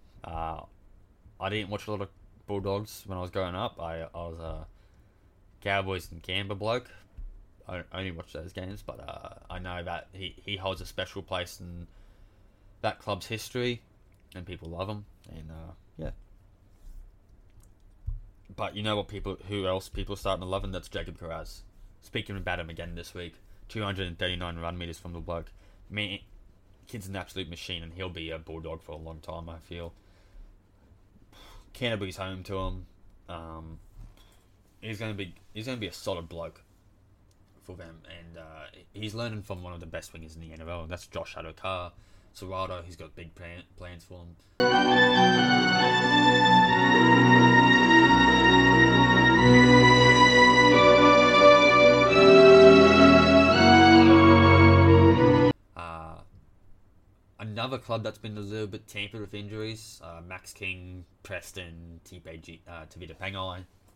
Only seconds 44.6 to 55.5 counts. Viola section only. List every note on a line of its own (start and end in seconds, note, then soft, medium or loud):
44.60 44.72 B3 medium
44.60 46.69 F#4 medium
44.71 44.93 D4 medium
44.93 45.15 B3 medium
45.15 45.37 F#3 medium
45.38 45.60 D3 medium
45.60 45.82 F#3 medium
45.81 46.03 B3 medium
46.03 46.25 D4 medium
46.26 46.48 B3 medium
46.48 46.70 F#3 medium
46.70 46.91 C#4 medium
46.70 46.91 F#4 medium
46.92 47.14 E4 medium
46.92 47.15 A#4 medium
47.14 47.37 C#4 medium
47.14 47.37 F#4 medium
47.36 47.59 E4 medium
47.36 47.58 A#4 medium
47.58 47.79 C#4 medium
47.58 47.79 F#4 medium
47.81 48.03 E4 medium
47.81 48.03 A#4 medium
48.03 48.26 C#4 medium
48.03 48.26 F#4 medium
48.26 48.49 E4 medium
48.26 48.49 A#4 medium
48.49 48.70 C#4 medium
48.49 48.70 F#4 medium
48.71 48.94 E4 medium
48.71 48.94 A#4 medium
48.94 49.17 C#4 medium
48.94 49.17 F#4 medium
49.17 49.39 E4 medium
49.17 49.39 A#4 medium
49.39 49.59 B3 medium
49.39 49.59 F#4 medium
49.60 49.83 D4 medium
49.60 49.83 B4 medium
49.83 50.05 B3 medium
49.83 50.05 F#4 medium
50.05 50.28 D4 medium
50.05 50.28 B4 medium
50.28 50.49 B3 medium
50.28 50.49 F#4 medium
50.50 50.73 D4 medium
50.50 50.73 B4 medium
50.73 50.96 B3 medium
50.73 50.96 F#4 medium
50.95 51.18 D4 medium
50.95 51.18 B4 medium
51.17 51.39 B3 medium
51.17 51.39 F#4 medium
51.39 51.63 D4 medium
51.39 51.63 B4 medium
51.62 51.86 B3 medium
51.62 51.86 F#4 medium
51.85 52.09 D4 medium
51.85 52.09 B4 medium
52.08 53.49 C#4 loud
52.08 52.75 G4 medium
52.79 53.54 F#4 medium
53.53 55.15 A#3 medium
53.53 55.15 E4 medium
55.14 55.51 B3 medium
55.14 55.51 D4 medium